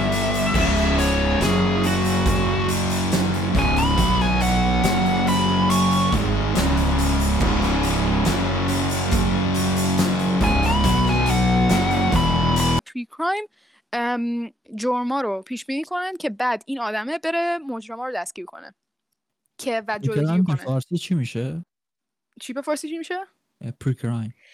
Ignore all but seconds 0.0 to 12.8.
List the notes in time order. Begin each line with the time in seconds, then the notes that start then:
Already playing: G1 G2 D3 G3 E5
0.12 closed hi-hat
0.34 closed hi-hat
0.54 C#1 C#2 G#2 C#3, kick, crash
0.77 closed hi-hat
0.98 C#5, closed hi-hat
1.40 F#1 F#2 C#3 F#3 G#4, snare, closed hi-hat
1.84 F#4, closed hi-hat
2.05 closed hi-hat
2.26 kick, closed hi-hat
2.69 closed hi-hat
2.90 closed hi-hat
3.12 snare, closed hi-hat
3.34 closed hi-hat
3.54 C#1 C#2 G#2 C#3, kick, closed hi-hat
3.59 G#5
3.77 B5, closed hi-hat
3.97 B1 B2 F#3 B3, kick, closed hi-hat
4.20 G#5, snare
4.41 F#5, closed hi-hat
4.83 F#1 F#2 C#3 F#3, snare, closed hi-hat
5.06 closed hi-hat
5.27 B5, closed hi-hat
5.70 C#6, closed hi-hat
5.91 closed hi-hat
6.12 G#1 G#2 D#3 G#3, kick, closed hi-hat
6.55 C#1 C#2 G#2 C#3, snare, closed hi-hat
6.77 closed hi-hat
6.99 closed hi-hat
7.20 closed hi-hat
7.40 C#1 C#2 G#2 C#3, kick, crash
7.62 snare, closed hi-hat
7.83 closed hi-hat
8.25 F#1 F#2 C#3 F#3, snare, closed hi-hat
8.68 closed hi-hat
8.90 closed hi-hat
9.11 kick, closed hi-hat
9.54 closed hi-hat
9.77 closed hi-hat
9.98 snare, closed hi-hat
10.19 closed hi-hat
10.41 C#1 C#2 G#2 C#3 G#5, kick, closed hi-hat
10.63 B5, closed hi-hat
10.84 B1 B2 F#3 B3, kick, closed hi-hat
11.06 G#5, snare
11.26 closed hi-hat
11.30 F#5
11.69 F#1 F#2 C#3 F#3, snare, closed hi-hat
11.91 closed hi-hat
12.12 E1 E2 B2 E3 B5, kick, closed hi-hat
12.56 B5, closed hi-hat